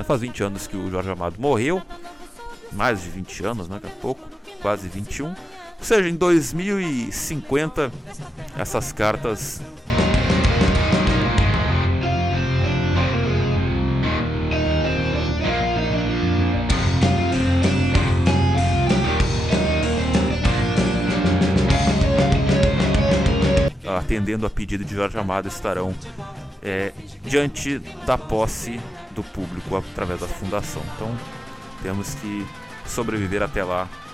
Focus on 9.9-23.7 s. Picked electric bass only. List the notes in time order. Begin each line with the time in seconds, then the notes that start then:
Already playing: D#1
10.14 D#1
10.29 D#1
10.45 D#1
10.76 D#1
10.92 D#1
11.07 A#1
11.39 G#1
11.53 E1
11.68 F1
11.85 F1
12.00 F1
12.15 F2
12.31 F1
12.47 F1
12.62 F1
12.77 F1
12.93 F1
13.09 F1
13.25 F1
13.41 F1
13.56 F1
13.72 C2
13.88 C2
14.04 D#1
14.20 D#1
14.35 D#1
14.51 D#1
14.67 D#2
14.83 D#1
14.99 D#1
15.14 D#1
15.29 D#1
15.45 A#1
15.60 A#1
15.76 A#1
15.91 A#1
16.06 A#1
16.22 F2
16.39 F2
16.55 A#1
16.71 F1
16.85 F1
17.02 F1
17.17 F2
17.33 F1
17.48 F1
17.64 F1
17.79 F1
17.95 F1
18.10 F1
18.25 F1
18.42 F1
18.58 F1
18.73 C2
18.89 C2
19.05 D#1
19.20 D#1
19.36 D#1
19.52 D#1
19.67 D#2
19.83 D#1
19.98 D#1
20.13 D#1
20.30 D#1
20.46 A#1
20.62 A#1
20.78 A#1
20.94 A#1
21.08 A#1
21.24 F2
21.40 F2
21.54 C2
21.70 C#2
21.86 C#2
22.01 C#2
22.18 C#2
22.32 C#2
22.48 C#2
22.63 C#2
22.78 C#2
22.94 C#2
23.09 C#2
23.26 C#2
23.42 C#2
23.57 C#2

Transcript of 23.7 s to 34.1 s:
atendendo a pedido de Jorge Amado, estarão é, diante da posse do público através da fundação. Então, temos que sobreviver até lá